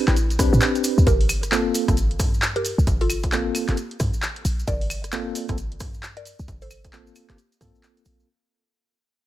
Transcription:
0.08 808-style bass A1, tine electric piano C4 D4 G4 B4, synth pluck C4 E4, cross-stick, clap, closed hi-hat, maracas
0.16 closed hi-hat, maracas
0.30 closed hi-hat, maracas
0.39 808-style bass D2, tine electric piano C4 D4 G4 B4, kick, cross-stick, open hi-hat, maracas
0.53 808-style bass A2, maracas
0.61 clap, maracas
0.75 closed hi-hat, maracas
0.84 open hi-hat, maracas
0.98 808-style bass D2, maracas
1.07 808-style bass G1, synth pluck G4 A#4, kick, closed hi-hat, maracas
1.21 open hi-hat
1.29 open hi-hat, claves, maracas
1.43 cross-stick, closed hi-hat, maracas
1.52 tine electric piano A#3 C4 F4 A4, clap, maracas
1.74 open hi-hat, maracas
1.88 808-style bass G1, tine electric piano A#3 C4 F4 A4, kick, cross-stick, closed hi-hat, maracas
1.97 closed hi-hat, maracas
2.11 closed hi-hat
2.19 808-style bass G2, kick, cross-stick, open hi-hat, maracas
2.34 maracas
2.42 clap, maracas
2.56 synth pluck G4 A#4, closed hi-hat
2.65 open hi-hat, maracas
2.78 808-style bass C2, maracas
2.87 808-style bass G1, kick, closed hi-hat, maracas
3.01 synth pluck F4 A4, open hi-hat
3.10 open hi-hat, claves, maracas
3.23 kick, cross-stick, closed hi-hat, maracas
3.32 tine electric piano A#3 C4 F4 A4, clap, maracas
3.55 open hi-hat, claves, maracas
3.68 808-style bass G1, synth pluck A#3 G4, tine electric piano A#3 C4 F4 A4, cross-stick, clap, closed hi-hat, maracas
3.77 closed hi-hat, maracas
3.91 closed hi-hat
4.00 808-style bass G2, kick, cross-stick, open hi-hat, maracas
4.14 maracas
4.22 clap, maracas
4.36 closed hi-hat
4.45 808-style bass A#1, open hi-hat, maracas
4.59 maracas
4.67 808-style bass G1, synth pluck A#4 D5, kick, closed hi-hat, maracas
4.81 open hi-hat
4.90 open hi-hat, claves, maracas
5.04 cross-stick, closed hi-hat, maracas
5.12 tine electric piano A#3 C4 F4 A4, clap, maracas
5.35 open hi-hat, maracas
5.49 808-style bass G1, tine electric piano A#3 C4 F4 A4, kick, cross-stick, closed hi-hat, maracas
5.58 closed hi-hat, maracas
5.72 closed hi-hat
5.80 808-style bass G2, kick, cross-stick, open hi-hat, maracas
5.94 maracas
6.03 clap, maracas
6.17 synth pluck A#4 D5, closed hi-hat
6.25 open hi-hat, maracas
6.39 808-style bass C2, maracas
6.48 808-style bass G1, kick, closed hi-hat, maracas
6.62 synth pluck A4 C5, open hi-hat, maracas
6.71 open hi-hat, claves, maracas
6.84 kick, cross-stick, closed hi-hat, maracas
6.93 tine electric piano A#3 C4 F4 A4, clap, maracas
7.07 maracas
7.16 open hi-hat, claves, maracas
7.30 808-style bass G1, tine electric piano A#3 C4 F4 A4, synth pluck A#3 G4, cross-stick, clap, closed hi-hat, maracas
7.38 closed hi-hat, maracas
7.52 closed hi-hat, maracas
7.61 808-style bass G2, tine electric piano A#3 C4 F4 A4, kick, cross-stick, open hi-hat, maracas
7.75 maracas
7.83 clap, maracas
7.97 closed hi-hat, maracas
8.05 808-style bass A#1, open hi-hat, maracas
8.20 maracas

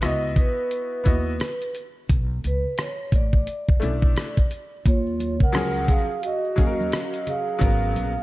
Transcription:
0.01 upright bass C#2, upright piano B3 E4 F#4 D#5, cross-stick, closed hi-hat
0.06 vibraphone D#5
0.36 vibraphone B4, kick, closed hi-hat
0.71 closed hi-hat
1.04 upright bass D#2, upright piano B3 E4 F#4 D#5, kick, closed hi-hat
1.40 cross-stick, closed hi-hat
1.62 closed hi-hat
1.75 closed hi-hat
2.09 upright bass B1, kick, closed hi-hat
2.44 upright bass C#2, vibraphone B4, closed hi-hat
2.78 vibraphone C#5, cross-stick, closed hi-hat
3.12 upright bass A1, vibraphone D5, kick, closed hi-hat
3.33 kick
3.47 closed hi-hat
3.69 kick
3.80 upright bass B1, upright piano A3 C#4 E4 D5, closed hi-hat
3.88 upright piano D4
4.02 kick
4.17 cross-stick, closed hi-hat
4.37 kick, closed hi-hat
4.51 closed hi-hat
4.85 upright bass D#2, flute F4, vibraphone C#5, kick, closed hi-hat, shaker
5.06 shaker
5.20 closed hi-hat, high conga, shaker
5.40 upright bass C2, flute A#4, vibraphone F#5, kick, shaker
5.52 upright bass C#2, upright piano F3 F#3 C#4, cross-stick, closed hi-hat, shaker
5.56 upright piano G#4
5.76 shaker
5.88 flute G#4, vibraphone F5, kick, closed hi-hat, low conga, shaker
6.10 shaker
6.23 flute F#4, vibraphone D#5, closed hi-hat, shaker
6.44 shaker
6.56 upright bass D#2, upright piano F#3 C#4 G#4 F5, kick, closed hi-hat, high conga, shaker
6.66 upright piano A#4
6.81 high conga, shaker
6.92 cross-stick, closed hi-hat, shaker
7.14 closed hi-hat, shaker
7.27 flute G#4, vibraphone F5, closed hi-hat, low conga, shaker
7.47 shaker
7.59 upright bass G#1, upright piano F#3 B3 C#4, kick, closed hi-hat, shaker
7.63 upright piano A#4
7.83 shaker
7.96 upright bass A#1, closed hi-hat, high conga, shaker
8.16 shaker

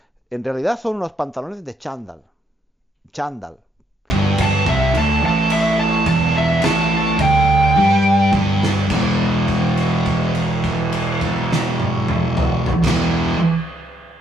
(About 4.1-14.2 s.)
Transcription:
4.10 fingered electric bass G1, distorted electric guitar G2, kick
4.38 lead electric guitar A5, kick, crash
4.66 fingered electric bass C2, distorted electric guitar C3, lead electric guitar E5, kick
4.94 fingered electric bass D2, distorted electric guitar D3, lead electric guitar A5, crash
5.22 fingered electric bass A1, distorted electric guitar A2, lead electric guitar A5
5.50 lead electric guitar E5, crash
5.79 lead electric guitar A5
6.06 fingered electric bass E1, distorted electric guitar E2, lead electric guitar A5, kick, crash
6.37 lead electric guitar E5
6.62 fingered electric bass A1, distorted electric guitar A2, lead electric guitar A5, snare, crash
7.19 fingered electric bass D2, distorted electric guitar D3, lead electric guitar G5, kick, crash
7.76 fingered electric bass G2, distorted electric guitar G3, high tom
8.32 fingered electric bass G1, distorted electric guitar G2, kick
8.63 snare
8.89 fingered electric bass E1, distorted electric guitar E2 B2, kick, crash
8.93 distorted electric guitar E3
9.48 kick, crash
9.77 crash
10.06 kick, crash
10.35 crash
10.64 kick, crash
10.92 crash
11.21 kick, crash
11.52 snare
11.80 high tom
12.08 mid tom
12.37 mid tom
12.66 floor tom
12.82 fingered electric bass E1, distorted electric guitar E2 B2 E3, kick, crash
12.86 snare

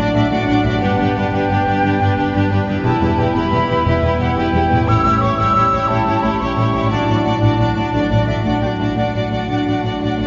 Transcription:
Already playing: harp A2 D4 F#4 D5, french horn section F#3 D4, viola section D4, violin section F#4, flute D5
0.00 violin section D5
0.13 double bass section A1, cello section A2, viola section D4, violin section F#4 D5, flute E5
0.30 double bass section A1, cello section A2, french horn section F#3 D4, viola section D4, violin section F#4 D5, flute F#5
0.47 double bass section A1, cello section A2, viola section D4, violin section F#4 D5
0.63 double bass section A1, harp G2, cello section A2, viola section D4, violin section F#4 D5, flute E5
0.68 harp D4
0.73 harp G4
0.77 double bass section G1, harp B4, flute F#5
0.81 cello section G2, french horn section G3 B3, viola section D4, violin section G4 B4
0.98 double bass section G1, cello section G2, viola section D4, violin section G4 B4
1.15 double bass section G1, cello section G2, viola section D4, violin section G4 B4
1.32 double bass section G1, cello section G2, french horn section G3 B3, viola section D4, violin section G4 B4, flute G5
1.49 double bass section G1, cello section G2, viola section D4, violin section G4 B4
1.66 double bass section G1, cello section G2, viola section D4, violin section G4 B4
1.82 double bass section G1, cello section G2, viola section D4, violin section G4 B4
2.00 double bass section G1, cello section G2, viola section D4, violin section G4 B4
2.17 double bass section G1, cello section G2, viola section D4, violin section G4 B4
2.34 double bass section G1, cello section G2, viola section D4, violin section G4 B4
2.51 double bass section G1, cello section G2, viola section D4, violin section G4 B4
2.67 double bass section G1, harp E2, cello section G2, viola section D4, violin section G4 B4
2.72 harp E4
2.76 harp G4
2.80 violin section G4, harp B4, flute A5
2.84 double bass section E1, cello section E2, french horn section G3 B3, viola section E4, violin section B4
3.01 double bass section E1, cello section E2, viola section E4, violin section G4 B4
3.18 double bass section E1, cello section E2, viola section E4, violin section G4 B4, flute G5
3.35 double bass section E1, cello section E2, french horn section G3 B3, viola section E4, violin section G4 B4, flute B5
3.51 double bass section E1, cello section E2, viola section E4, violin section G4 B4
3.68 double bass section E1, cello section E2, viola section E4, violin section G4 B4
3.85 double bass section E1, cello section E2, french horn section G3 B3, viola section E4, violin section G4 B4, flute E5
4.02 double bass section E1, cello section E2, viola section E4, violin section G4 B4
4.18 double bass section E1, cello section E2, viola section E4, violin section G4 B4, flute F#5
4.37 double bass section E1, cello section E2, french horn section G3 B3, viola section E4, violin section G4 B4, flute G5
4.53 double bass section E1, cello section E2, viola section E4, violin section G4 B4
4.69 double bass section E1, cello section E2, harp A2, viola section E4, violin section G4 B4
4.74 harp E4
4.79 harp G4
4.83 harp C#5
4.88 double bass section A1, cello section A2, french horn section G3 C#4, viola section E4, violin section G4 C#5, flute E6
5.05 double bass section A1, cello section A2, viola section E4, violin section G4 C#5
5.21 double bass section A1, cello section A2, viola section E4, violin section G4 C#5, flute C#6
5.38 double bass section A1, cello section A2, french horn section G3 C#4, viola section E4, violin section G4 C#5, flute E6
5.55 double bass section A1, cello section A2, viola section E4, violin section G4 C#5
5.73 double bass section A1, cello section A2, viola section E4, violin section G4 C#5
5.88 double bass section A1, cello section A2, french horn section G3 C#4, viola section E4, violin section G4 C#5, flute A5
6.06 double bass section A1, cello section A2, viola section E4, violin section G4 C#5
6.23 double bass section A1, cello section A2, viola section E4, violin section G4 C#5, flute B5
6.40 double bass section A1, cello section A2, french horn section G3 C#4, viola section E4, violin section G4 C#5, flute C#6
6.57 double bass section A1, cello section A2, viola section E4, violin section G4 C#5
6.73 double bass section A1, harp A2, cello section A2, viola section E4, violin section G4 C#5
6.78 harp D4
6.82 harp F#4
6.87 violin section F#4 D5, harp D5
6.91 double bass section A1, cello section A2, french horn section F#3 D4, viola section D4, flute A5
7.07 double bass section A1, cello section A2, viola section D4, violin section F#4 D5
7.24 double bass section A1, cello section A2, viola section D4, violin section F#4 D5, flute F#5
7.42 double bass section A1, cello section A2, french horn section F#3 D4, viola section D4, violin section F#4 D5, flute A5
7.59 double bass section A1, cello section A2, viola section D4, violin section F#4 D5
7.76 double bass section A1, cello section A2, viola section D4, violin section F#4 D5
7.93 double bass section A1, cello section A2, french horn section F#3 D4, viola section D4, violin section F#4 D5, flute D5
8.10 double bass section A1, cello section A2, viola section D4, violin section F#4 D5
8.27 double bass section A1, cello section A2, viola section D4, violin section F#4 D5, flute E5
8.45 double bass section A1, cello section A2, french horn section F#3 D4, viola section D4, violin section F#4 D5, flute F#5
8.61 double bass section A1, cello section A2, viola section D4, violin section F#4 D5, flute G5
8.78 double bass section A1, cello section A2, viola section D4, violin section F#4 D5, flute A5
8.96 double bass section A1, cello section A2, french horn section F#3 D4, viola section D4, violin section F#4 D5, flute F#5
9.14 double bass section A1, cello section A2, viola section D4, violin section F#4 D5
9.31 double bass section A1, cello section A2, viola section D4, violin section F#4 D5
9.49 double bass section A1, cello section A2, viola section D4, violin section F#4 D5
9.67 double bass section A1, cello section A2, viola section D4, violin section F#4 D5
9.84 double bass section A1, cello section A2, viola section D4, violin section F#4 D5
10.01 double bass section A1, cello section A2, viola section D4, violin section F#4 D5
10.18 double bass section A1, cello section A2, viola section D4, violin section F#4 D5

